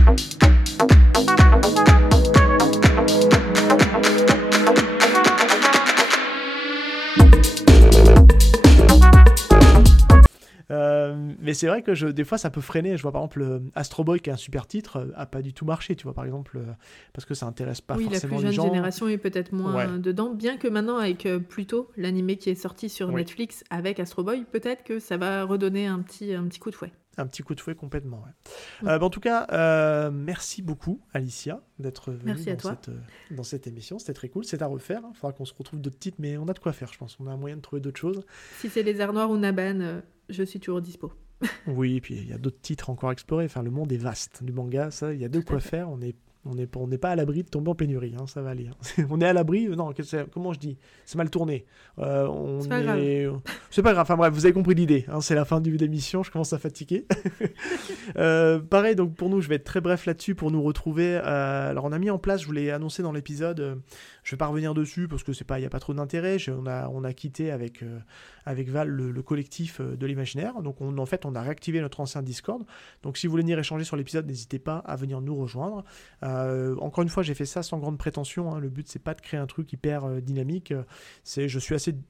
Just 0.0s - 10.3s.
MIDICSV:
0, 0, Header, 1, 7, 480
1, 0, Start_track
1, 0, Tempo, 483871
1, 1378, Time_signature, 4, 2, 24, 8
1, 10177, End_track
2, 0, Start_track
2, 0, Title_t, "Muted trumpet"
2, 0, Program_c, 0, 59
2, 1269, Note_on_c, 0, 66, 90
2, 1338, Note_off_c, 0, 66, 0
2, 1378, Note_on_c, 0, 66, 67
2, 1463, Note_off_c, 0, 66, 0
2, 1749, Note_on_c, 0, 68, 82
2, 1819, Note_off_c, 0, 68, 0
2, 1856, Note_on_c, 0, 68, 70
2, 1942, Note_off_c, 0, 68, 0
2, 2335, Note_on_c, 0, 73, 83
2, 2421, Note_off_c, 0, 73, 0
2, 2470, Note_on_c, 0, 73, 77
2, 2539, Note_off_c, 0, 73, 0
2, 5110, Note_on_c, 0, 66, 96
2, 5179, Note_off_c, 0, 66, 0
2, 5217, Note_on_c, 0, 66, 75
2, 5302, Note_off_c, 0, 66, 0
2, 5590, Note_on_c, 0, 61, 92
2, 5659, Note_off_c, 0, 61, 0
2, 5697, Note_on_c, 0, 61, 69
2, 5782, Note_off_c, 0, 61, 0
2, 8950, Note_on_c, 0, 66, 92
2, 9019, Note_off_c, 0, 66, 0
2, 9057, Note_on_c, 0, 66, 74
2, 9142, Note_off_c, 0, 66, 0
2, 9430, Note_on_c, 0, 68, 83
2, 9499, Note_off_c, 0, 68, 0
2, 9539, Note_on_c, 0, 68, 74
2, 9623, Note_off_c, 0, 68, 0
2, 10017, Note_on_c, 0, 73, 82
2, 10102, Note_off_c, 0, 73, 0
2, 10177, End_track
3, 0, Start_track
3, 0, Title_t, "Ambient pad"
3, 0, Program_c, 1, 92
3, 0, Note_on_c, 1, 56, 71
3, 0, Note_on_c, 1, 63, 67
3, 0, Note_on_c, 1, 71, 85
3, 7098, Note_off_c, 1, 56, 0
3, 7098, Note_off_c, 1, 63, 0
3, 7098, Note_off_c, 1, 71, 0
3, 10177, End_track
4, 0, Start_track
4, 0, Title_t, "FM bass"
4, 0, Program_c, 2, 39
4, 71, Note_on_c, 2, 32, 94
4, 401, Note_off_c, 2, 32, 0
4, 418, Note_on_c, 2, 35, 96
4, 769, Note_off_c, 2, 35, 0
4, 791, Note_on_c, 2, 32, 98
4, 1121, Note_off_c, 2, 32, 0
4, 1137, Note_on_c, 2, 32, 103
4, 1489, Note_off_c, 2, 32, 0
4, 1511, Note_on_c, 2, 32, 98
4, 1601, Note_off_c, 2, 32, 0
4, 1618, Note_on_c, 2, 30, 98
4, 2081, Note_off_c, 2, 30, 0
4, 2098, Note_on_c, 2, 32, 100
4, 2560, Note_off_c, 2, 32, 0
4, 2578, Note_on_c, 2, 33, 95
4, 2929, Note_off_c, 2, 33, 0
4, 2951, Note_on_c, 2, 32, 96
4, 3281, Note_off_c, 2, 32, 0
4, 3297, Note_on_c, 2, 32, 95
4, 3649, Note_off_c, 2, 32, 0
4, 3670, Note_on_c, 2, 35, 96
4, 3889, Note_off_c, 2, 35, 0
4, 3910, Note_on_c, 2, 32, 92
4, 4240, Note_off_c, 2, 32, 0
4, 4257, Note_on_c, 2, 35, 102
4, 4609, Note_off_c, 2, 35, 0
4, 4630, Note_on_c, 2, 32, 100
4, 4960, Note_off_c, 2, 32, 0
4, 4977, Note_on_c, 2, 32, 101
4, 5329, Note_off_c, 2, 32, 0
4, 5350, Note_on_c, 2, 32, 104
4, 5440, Note_off_c, 2, 32, 0
4, 5458, Note_on_c, 2, 30, 100
4, 5920, Note_off_c, 2, 30, 0
4, 5937, Note_on_c, 2, 32, 99
4, 6177, Note_off_c, 2, 32, 0
4, 7137, Note_on_c, 2, 32, 96
4, 7360, Note_off_c, 2, 32, 0
4, 8098, Note_on_c, 2, 32, 100
4, 8449, Note_off_c, 2, 32, 0
4, 8818, Note_on_c, 2, 35, 101
4, 9169, Note_off_c, 2, 35, 0
4, 9671, Note_on_c, 2, 30, 99
4, 10001, Note_off_c, 2, 30, 0
4, 10018, Note_on_c, 2, 32, 98
4, 10177, Note_off_c, 2, 32, 0
4, 10177, End_track
5, 0, Start_track
5, 0, Title_t, "Wobble bass"
5, 0, Program_c, 3, 39
5, 7617, Note_on_c, 3, 33, 101
5, 8080, Note_off_c, 3, 33, 0
5, 8710, Note_on_c, 3, 32, 99
5, 8800, Note_off_c, 3, 32, 0
5, 9431, Note_on_c, 3, 32, 97
5, 9649, Note_off_c, 3, 32, 0
5, 10177, End_track
6, 0, Start_track
6, 0, Title_t, "Riser"
6, 0, Program_c, 4, 103
6, 0, Note_on_c, 4, 60, 77
6, 7138, Note_off_c, 4, 60, 0
6, 10177, End_track
7, 0, Start_track
7, 0, Title_t, "Drums"
7, 177, Note_on_c, 9, 46, 94
7, 276, Note_off_c, 9, 46, 0
7, 310, Note_on_c, 9, 42, 67
7, 409, Note_off_c, 9, 42, 0
7, 417, Note_on_c, 9, 36, 113
7, 417, Note_on_c, 9, 39, 54
7, 417, Note_on_c, 9, 42, 52
7, 516, Note_off_c, 9, 39, 0
7, 516, Note_off_c, 9, 42, 0
7, 517, Note_off_c, 9, 36, 0
7, 657, Note_on_c, 9, 46, 103
7, 756, Note_off_c, 9, 46, 0
7, 790, Note_on_c, 9, 42, 62
7, 889, Note_off_c, 9, 42, 0
7, 897, Note_on_c, 9, 36, 118
7, 897, Note_on_c, 9, 39, 51
7, 897, Note_on_c, 9, 42, 52
7, 996, Note_off_c, 9, 39, 0
7, 996, Note_off_c, 9, 42, 0
7, 997, Note_off_c, 9, 36, 0
7, 1137, Note_on_c, 9, 46, 94
7, 1236, Note_off_c, 9, 46, 0
7, 1270, Note_on_c, 9, 42, 66
7, 1369, Note_off_c, 9, 42, 0
7, 1377, Note_on_c, 9, 36, 118
7, 1377, Note_on_c, 9, 39, 59
7, 1377, Note_on_c, 9, 42, 52
7, 1477, Note_off_c, 9, 36, 0
7, 1477, Note_off_c, 9, 39, 0
7, 1477, Note_off_c, 9, 42, 0
7, 1617, Note_on_c, 9, 46, 100
7, 1716, Note_off_c, 9, 46, 0
7, 1750, Note_on_c, 9, 42, 66
7, 1849, Note_off_c, 9, 42, 0
7, 1857, Note_on_c, 9, 36, 115
7, 1857, Note_on_c, 9, 39, 64
7, 1857, Note_on_c, 9, 42, 50
7, 1956, Note_off_c, 9, 39, 0
7, 1956, Note_off_c, 9, 42, 0
7, 1957, Note_off_c, 9, 36, 0
7, 2097, Note_on_c, 9, 36, 60
7, 2097, Note_on_c, 9, 46, 94
7, 2196, Note_off_c, 9, 46, 0
7, 2197, Note_off_c, 9, 36, 0
7, 2230, Note_on_c, 9, 42, 63
7, 2329, Note_off_c, 9, 42, 0
7, 2337, Note_on_c, 9, 36, 121
7, 2337, Note_on_c, 9, 39, 67
7, 2337, Note_on_c, 9, 42, 52
7, 2436, Note_off_c, 9, 39, 0
7, 2436, Note_off_c, 9, 42, 0
7, 2437, Note_off_c, 9, 36, 0
7, 2577, Note_on_c, 9, 46, 102
7, 2676, Note_off_c, 9, 46, 0
7, 2710, Note_on_c, 9, 42, 68
7, 2809, Note_off_c, 9, 42, 0
7, 2817, Note_on_c, 9, 36, 123
7, 2817, Note_on_c, 9, 39, 69
7, 2817, Note_on_c, 9, 42, 51
7, 2916, Note_off_c, 9, 36, 0
7, 2916, Note_off_c, 9, 39, 0
7, 2916, Note_off_c, 9, 42, 0
7, 3057, Note_on_c, 9, 46, 101
7, 3156, Note_off_c, 9, 46, 0
7, 3189, Note_on_c, 9, 42, 62
7, 3288, Note_off_c, 9, 42, 0
7, 3296, Note_on_c, 9, 39, 70
7, 3296, Note_on_c, 9, 42, 50
7, 3297, Note_on_c, 9, 36, 123
7, 3396, Note_off_c, 9, 36, 0
7, 3396, Note_off_c, 9, 39, 0
7, 3396, Note_off_c, 9, 42, 0
7, 3536, Note_on_c, 9, 39, 69
7, 3536, Note_on_c, 9, 46, 105
7, 3636, Note_off_c, 9, 39, 0
7, 3636, Note_off_c, 9, 46, 0
7, 3669, Note_on_c, 9, 42, 67
7, 3769, Note_off_c, 9, 42, 0
7, 3777, Note_on_c, 9, 36, 125
7, 3777, Note_on_c, 9, 39, 80
7, 3777, Note_on_c, 9, 42, 50
7, 3876, Note_off_c, 9, 36, 0
7, 3876, Note_off_c, 9, 39, 0
7, 3876, Note_off_c, 9, 42, 0
7, 4017, Note_on_c, 9, 39, 78
7, 4017, Note_on_c, 9, 46, 93
7, 4116, Note_off_c, 9, 39, 0
7, 4116, Note_off_c, 9, 46, 0
7, 4149, Note_on_c, 9, 42, 66
7, 4248, Note_off_c, 9, 42, 0
7, 4257, Note_on_c, 9, 36, 120
7, 4257, Note_on_c, 9, 39, 85
7, 4257, Note_on_c, 9, 42, 50
7, 4356, Note_off_c, 9, 36, 0
7, 4356, Note_off_c, 9, 39, 0
7, 4356, Note_off_c, 9, 42, 0
7, 4496, Note_on_c, 9, 39, 81
7, 4496, Note_on_c, 9, 46, 112
7, 4595, Note_off_c, 9, 39, 0
7, 4595, Note_off_c, 9, 46, 0
7, 4629, Note_on_c, 9, 42, 61
7, 4728, Note_off_c, 9, 42, 0
7, 4736, Note_on_c, 9, 39, 86
7, 4736, Note_on_c, 9, 42, 49
7, 4737, Note_on_c, 9, 36, 122
7, 4836, Note_off_c, 9, 36, 0
7, 4836, Note_off_c, 9, 39, 0
7, 4836, Note_off_c, 9, 42, 0
7, 4976, Note_on_c, 9, 39, 93
7, 4976, Note_on_c, 9, 46, 105
7, 5075, Note_off_c, 9, 39, 0
7, 5075, Note_off_c, 9, 46, 0
7, 5109, Note_on_c, 9, 42, 63
7, 5208, Note_off_c, 9, 42, 0
7, 5216, Note_on_c, 9, 39, 88
7, 5216, Note_on_c, 9, 42, 52
7, 5217, Note_on_c, 9, 36, 119
7, 5316, Note_off_c, 9, 36, 0
7, 5316, Note_off_c, 9, 39, 0
7, 5316, Note_off_c, 9, 42, 0
7, 5349, Note_on_c, 9, 39, 80
7, 5448, Note_off_c, 9, 39, 0
7, 5457, Note_on_c, 9, 39, 91
7, 5457, Note_on_c, 9, 46, 102
7, 5556, Note_off_c, 9, 39, 0
7, 5556, Note_off_c, 9, 46, 0
7, 5589, Note_on_c, 9, 39, 83
7, 5589, Note_on_c, 9, 42, 62
7, 5689, Note_off_c, 9, 39, 0
7, 5689, Note_off_c, 9, 42, 0
7, 5697, Note_on_c, 9, 36, 125
7, 5697, Note_on_c, 9, 39, 97
7, 5697, Note_on_c, 9, 42, 50
7, 5796, Note_off_c, 9, 36, 0
7, 5796, Note_off_c, 9, 39, 0
7, 5796, Note_off_c, 9, 42, 0
7, 5829, Note_on_c, 9, 39, 84
7, 5928, Note_off_c, 9, 39, 0
7, 5936, Note_on_c, 9, 39, 97
7, 5936, Note_on_c, 9, 46, 103
7, 5937, Note_on_c, 9, 36, 61
7, 6036, Note_off_c, 9, 36, 0
7, 6036, Note_off_c, 9, 39, 0
7, 6036, Note_off_c, 9, 46, 0
7, 6069, Note_on_c, 9, 39, 85
7, 6069, Note_on_c, 9, 42, 62
7, 6169, Note_off_c, 9, 39, 0
7, 6169, Note_off_c, 9, 42, 0
7, 7137, Note_on_c, 9, 42, 52
7, 7138, Note_on_c, 9, 36, 112
7, 7140, Note_on_c, 9, 69, 51
7, 7236, Note_off_c, 9, 42, 0
7, 7237, Note_off_c, 9, 36, 0
7, 7239, Note_off_c, 9, 69, 0
7, 7267, Note_on_c, 9, 69, 38
7, 7270, Note_on_c, 9, 37, 85
7, 7366, Note_off_c, 9, 69, 0
7, 7369, Note_off_c, 9, 37, 0
7, 7377, Note_on_c, 9, 46, 102
7, 7383, Note_on_c, 9, 69, 91
7, 7476, Note_off_c, 9, 46, 0
7, 7482, Note_off_c, 9, 69, 0
7, 7504, Note_on_c, 9, 69, 36
7, 7510, Note_on_c, 9, 42, 74
7, 7603, Note_off_c, 9, 69, 0
7, 7609, Note_off_c, 9, 42, 0
7, 7612, Note_on_c, 9, 69, 52
7, 7614, Note_on_c, 9, 38, 127
7, 7617, Note_on_c, 9, 42, 57
7, 7618, Note_on_c, 9, 36, 124
7, 7711, Note_off_c, 9, 69, 0
7, 7714, Note_off_c, 9, 38, 0
7, 7716, Note_off_c, 9, 42, 0
7, 7717, Note_off_c, 9, 36, 0
7, 7749, Note_on_c, 9, 69, 37
7, 7848, Note_off_c, 9, 69, 0
7, 7857, Note_on_c, 9, 46, 110
7, 7861, Note_on_c, 9, 69, 94
7, 7956, Note_off_c, 9, 46, 0
7, 7960, Note_off_c, 9, 69, 0
7, 7990, Note_on_c, 9, 42, 69
7, 7993, Note_on_c, 9, 69, 40
7, 8089, Note_off_c, 9, 42, 0
7, 8092, Note_off_c, 9, 69, 0
7, 8097, Note_on_c, 9, 42, 59
7, 8098, Note_on_c, 9, 36, 120
7, 8100, Note_on_c, 9, 69, 62
7, 8196, Note_off_c, 9, 42, 0
7, 8197, Note_off_c, 9, 36, 0
7, 8200, Note_off_c, 9, 69, 0
7, 8229, Note_on_c, 9, 37, 75
7, 8232, Note_on_c, 9, 69, 39
7, 8329, Note_off_c, 9, 37, 0
7, 8331, Note_off_c, 9, 69, 0
7, 8337, Note_on_c, 9, 46, 104
7, 8339, Note_on_c, 9, 69, 85
7, 8436, Note_off_c, 9, 46, 0
7, 8438, Note_off_c, 9, 69, 0
7, 8467, Note_on_c, 9, 69, 38
7, 8469, Note_on_c, 9, 37, 77
7, 8469, Note_on_c, 9, 42, 68
7, 8566, Note_off_c, 9, 69, 0
7, 8568, Note_off_c, 9, 37, 0
7, 8568, Note_off_c, 9, 42, 0
7, 8574, Note_on_c, 9, 38, 127
7, 8575, Note_on_c, 9, 69, 57
7, 8577, Note_on_c, 9, 42, 54
7, 8578, Note_on_c, 9, 36, 118
7, 8673, Note_off_c, 9, 38, 0
7, 8674, Note_off_c, 9, 69, 0
7, 8676, Note_off_c, 9, 42, 0
7, 8677, Note_off_c, 9, 36, 0
7, 8717, Note_on_c, 9, 69, 36
7, 8816, Note_off_c, 9, 69, 0
7, 8816, Note_on_c, 9, 46, 112
7, 8819, Note_on_c, 9, 69, 95
7, 8915, Note_off_c, 9, 46, 0
7, 8918, Note_off_c, 9, 69, 0
7, 8948, Note_on_c, 9, 69, 36
7, 8950, Note_on_c, 9, 42, 69
7, 9047, Note_off_c, 9, 69, 0
7, 9049, Note_off_c, 9, 42, 0
7, 9057, Note_on_c, 9, 42, 56
7, 9058, Note_on_c, 9, 36, 122
7, 9059, Note_on_c, 9, 69, 57
7, 9156, Note_off_c, 9, 42, 0
7, 9157, Note_off_c, 9, 36, 0
7, 9158, Note_off_c, 9, 69, 0
7, 9190, Note_on_c, 9, 37, 81
7, 9193, Note_on_c, 9, 69, 39
7, 9289, Note_off_c, 9, 37, 0
7, 9292, Note_off_c, 9, 69, 0
7, 9294, Note_on_c, 9, 69, 94
7, 9297, Note_on_c, 9, 46, 103
7, 9393, Note_off_c, 9, 69, 0
7, 9396, Note_off_c, 9, 46, 0
7, 9425, Note_on_c, 9, 69, 41
7, 9430, Note_on_c, 9, 42, 69
7, 9525, Note_off_c, 9, 69, 0
7, 9529, Note_off_c, 9, 42, 0
7, 9535, Note_on_c, 9, 38, 127
7, 9537, Note_on_c, 9, 42, 55
7, 9538, Note_on_c, 9, 36, 120
7, 9543, Note_on_c, 9, 69, 61
7, 9634, Note_off_c, 9, 38, 0
7, 9636, Note_off_c, 9, 42, 0
7, 9637, Note_off_c, 9, 36, 0
7, 9642, Note_off_c, 9, 69, 0
7, 9670, Note_on_c, 9, 69, 41
7, 9770, Note_off_c, 9, 69, 0
7, 9777, Note_on_c, 9, 46, 111
7, 9778, Note_on_c, 9, 36, 63
7, 9781, Note_on_c, 9, 69, 98
7, 9876, Note_off_c, 9, 46, 0
7, 9877, Note_off_c, 9, 36, 0
7, 9881, Note_off_c, 9, 69, 0
7, 9910, Note_on_c, 9, 42, 69
7, 9914, Note_on_c, 9, 69, 39
7, 10009, Note_off_c, 9, 42, 0
7, 10013, Note_off_c, 9, 69, 0
7, 10017, Note_on_c, 9, 42, 58
7, 10018, Note_on_c, 9, 36, 123
7, 10024, Note_on_c, 9, 69, 57
7, 10116, Note_off_c, 9, 42, 0
7, 10117, Note_off_c, 9, 36, 0
7, 10123, Note_off_c, 9, 69, 0
7, 10177, End_track
0, 0, End_of_file